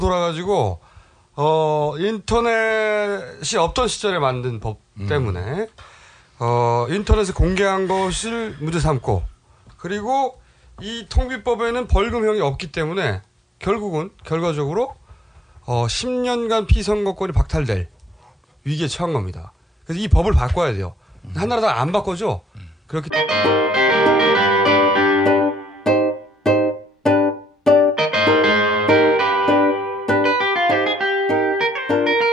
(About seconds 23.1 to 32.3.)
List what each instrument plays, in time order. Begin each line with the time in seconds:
23.13 clean electric guitar A#4 D#5
23.29 clean electric guitar C5 D#5
23.44 nylon-string guitar D#4 G4 A#4
23.74 clean electric guitar G4 C5
23.90 clean electric guitar G4 A#4
24.06 nylon-string guitar D#4 G4 A#4
24.19 clean electric guitar G4 A#4
24.35 clean electric guitar G4 B4
24.65 nylon-string guitar D4 G4 B4, clean electric guitar B4 D5
24.95 clean electric guitar D4 G4
25.25 nylon-string guitar D4 G4 B4
25.86 nylon-string guitar D#4 G4 C5
26.46 nylon-string guitar D#4 G4 C5
27.05 nylon-string guitar D4 G4 B4
27.66 nylon-string guitar D4 G4 D5
27.98 clean electric guitar A#4 D#5
28.13 clean electric guitar C5 D#5
28.27 nylon-string guitar D#4 G4 A#4
28.44 clean electric guitar G#4 C5
28.88 nylon-string guitar D#4 G4 A#4, clean electric guitar G4 A#4
29.19 clean electric guitar G4 B4
29.48 nylon-string guitar D4 G4 B4
30.08 nylon-string guitar D4 G4 B4
30.25 clean electric guitar B4
30.40 clean electric guitar G4
30.56 clean electric guitar F4
30.69 nylon-string guitar D#4 G4 C5, clean electric guitar G4
30.86 clean electric guitar G#4
31.01 clean electric guitar G4
31.29 nylon-string guitar D#4 G4 A#4
31.61 clean electric guitar A#4
31.75 clean electric guitar C5
31.89 nylon-string guitar D4 F4 A#4
32.07 clean electric guitar A#4
32.21 clean electric guitar A#4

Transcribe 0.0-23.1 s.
돌아가지고 어 인터넷이 없던 시절에 만든 법 때문에 어 인터넷에 공개한 것을 문제 삼고 그리고 이 통비법에는 벌금형이 없기 때문에 결국은 결과적으로 어 10년간 피선거권이 박탈될 위기에 처한 겁니다. 그래서 이 법을 바꿔야 돼요. 한나라당 안 바꿔줘. 그렇기